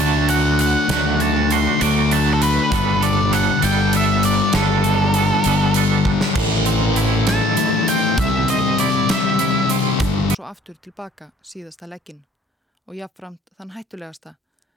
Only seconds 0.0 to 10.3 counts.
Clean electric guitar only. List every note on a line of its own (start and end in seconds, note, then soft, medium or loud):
0.00 0.60 D3 medium
0.00 0.26 F#3 medium
0.00 0.28 A3 medium
0.00 0.29 D4 medium
0.00 0.30 F#4 medium
0.27 0.88 F#3 medium
0.27 0.90 A3 medium
0.27 0.91 D4 medium
0.27 0.91 F#4 medium
0.88 1.50 D3 medium
0.88 1.48 F#3 medium
0.88 1.22 A3 medium
0.88 1.21 D4 medium
0.88 1.18 F#4 medium
1.19 1.50 A3 medium
1.19 1.51 D4 medium
1.19 1.51 F#4 medium
1.49 1.81 F#3 medium
1.49 1.81 A3 medium
1.49 1.80 D4 medium
1.49 1.78 F#4 medium
1.79 2.43 D3 medium
1.79 2.09 F#3 medium
1.79 2.11 A3 medium
1.79 2.12 D4 medium
1.79 2.13 F#4 medium
2.10 2.69 F#3 medium
2.10 2.71 A3 medium
2.10 2.72 D4 medium
2.10 2.71 F#4 medium
2.70 3.30 G3 medium
2.70 3.04 B3 medium
2.70 3.02 D4 medium
2.74 3.00 A4 medium
3.01 3.32 B3 medium
3.01 3.33 D4 medium
3.01 3.34 A4 medium
3.31 3.64 G3 medium
3.31 3.63 B3 medium
3.31 3.62 D4 medium
3.31 3.62 A4 medium
3.62 3.92 G3 medium
3.62 3.93 B3 medium
3.62 3.94 D4 medium
3.62 3.96 A4 medium
3.93 4.52 G3 medium
3.93 4.53 B3 medium
3.93 4.54 D4 medium
3.93 4.55 A4 medium
4.53 5.12 G3 medium
4.53 4.85 B3 medium
4.53 4.84 D4 loud
4.53 4.82 A4 medium
4.83 5.14 B3 medium
4.83 5.15 D4 medium
4.83 5.16 A4 medium
5.14 5.47 G3 medium
5.14 5.46 B3 medium
5.14 5.45 D4 medium
5.14 5.43 A4 medium
5.45 5.73 G3 medium
5.45 5.74 B3 medium
5.45 5.75 D4 medium
5.45 5.76 A4 medium
5.74 6.34 G3 medium
5.74 6.34 B3 medium
5.74 6.35 D4 medium
5.74 6.35 A4 medium
6.36 7.88 A2 medium
6.66 7.87 C4 medium
6.97 7.57 E4 medium
7.27 8.19 A4 medium
7.58 8.18 E4 medium
7.88 8.19 C4 medium
8.18 9.70 C3 medium
8.49 9.69 C4 medium
8.79 9.39 E4 medium
9.10 10.35 G4 medium
9.40 10.01 E4 medium
9.71 10.01 C4 medium
10.00 10.35 G2 medium
10.31 10.35 B3 medium